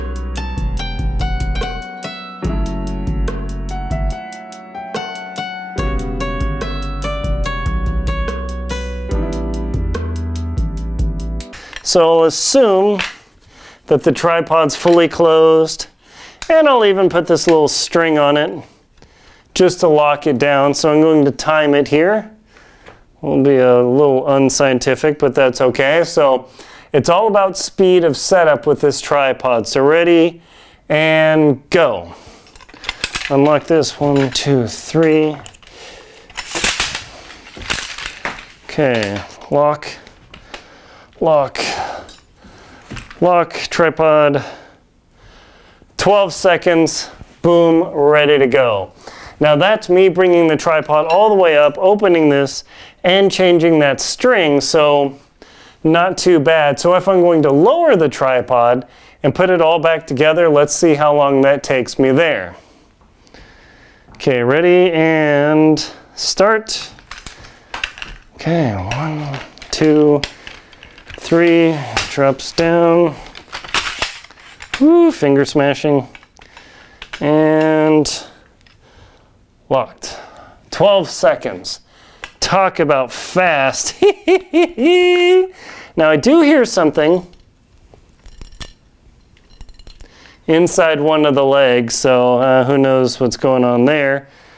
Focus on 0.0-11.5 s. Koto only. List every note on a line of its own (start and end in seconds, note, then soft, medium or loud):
0.00 0.90 B4 medium
0.00 1.20 C#5 medium
0.37 1.63 A5 loud
0.79 1.27 G5 loud
1.21 1.61 F#5 medium
1.55 1.69 G5 medium
1.63 3.02 F#5 loud
2.04 4.91 E5 medium
4.96 5.37 F#5 loud
5.38 6.77 F#5 loud
5.79 5.90 C#5 loud
6.20 7.10 C#5 medium
6.62 8.11 E5 loud
7.04 7.51 D5 medium
7.45 8.07 C#5 loud
8.08 9.74 C#5 medium
8.70 10.48 B4 medium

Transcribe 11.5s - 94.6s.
So I'll assume that the tripod's fully closed and I'll even put this little string on it just to lock it down. So I'm going to time it here. Will be a little unscientific, but that's okay. So it's all about speed of setup with this tripod. So ready and go. Unlock this, one, two, three. Okay, lock, lock, lock, tripod, 12 seconds, boom, ready to go. Now that's me bringing the tripod all the way up, opening this, and changing that string, so not too bad. So if I'm going to lower the tripod and put it all back together, let's see how long that takes me there. Okay, ready and start. Okay, one, two, three, drops down. Woo, finger smashing. And locked. 12 seconds. Talk about fast. now I do hear something inside one of the legs, so uh, who knows what's going on there.